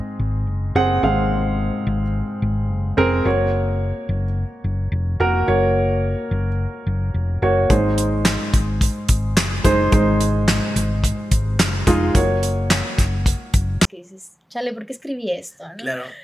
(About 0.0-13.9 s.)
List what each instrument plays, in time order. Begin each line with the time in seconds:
Already playing: grand piano G#2 C4 G#4 D#5
0.19 fingered electric bass G#1
0.47 fingered electric bass F#1
0.75 fingered electric bass F#1, grand piano C4 G#4 F#5
1.03 fingered electric bass G#1, grand piano G#2 C4 G#4 F5
1.87 fingered electric bass G#1
2.42 fingered electric bass G#1
2.70 fingered electric bass F#1
2.97 fingered electric bass F1, grand piano C4 G#4 A#4
3.25 fingered electric bass F#1, grand piano A#3 F#4 C#5
4.09 fingered electric bass F#1
4.64 fingered electric bass F#1
4.92 fingered electric bass F1
5.20 fingered electric bass F1, grand piano A#3 F#4 A#4
5.47 fingered electric bass F#1, grand piano A#3 F#4 C#5
6.31 fingered electric bass F#1
6.87 fingered electric bass F#1
7.14 fingered electric bass F1
7.42 fingered electric bass F#1, grand piano A#3 F#4 C#5
7.70 fingered electric bass G#1, grand piano G#2 G#3 D#4 C5, kick, closed hi-hat
7.98 closed hi-hat
8.25 snare, clap, closed hi-hat
8.54 fingered electric bass G#1, kick, closed hi-hat
8.81 kick, closed hi-hat
9.09 fingered electric bass G#1, kick, closed hi-hat
9.37 fingered electric bass F#1, snare, clap, closed hi-hat
9.64 fingered electric bass F#1, grand piano G#3 D#4 C5, kick, closed hi-hat
9.92 fingered electric bass G#1, grand piano G#2 G#3 D#4 C5, kick, closed hi-hat
10.21 closed hi-hat
10.48 snare, clap, closed hi-hat
10.76 fingered electric bass G#1, closed hi-hat
11.04 kick, closed hi-hat
11.31 fingered electric bass G#1, kick, closed hi-hat
11.59 fingered electric bass F#1, snare, clap, closed hi-hat
11.87 fingered electric bass F1, grand piano G#3 D#4 F4, kick, closed hi-hat
12.14 fingered electric bass F#1, grand piano A#3 F#4 C#5, kick, closed hi-hat
12.43 closed hi-hat
12.70 snare, clap, closed hi-hat
12.98 fingered electric bass F#1, kick, snare, closed hi-hat
13.26 kick, closed hi-hat
13.54 fingered electric bass F#1, kick, closed hi-hat
13.82 fingered electric bass F1, snare, clap, closed hi-hat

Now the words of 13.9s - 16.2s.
que dices, chale, ¿por qué escribí esto? Claro.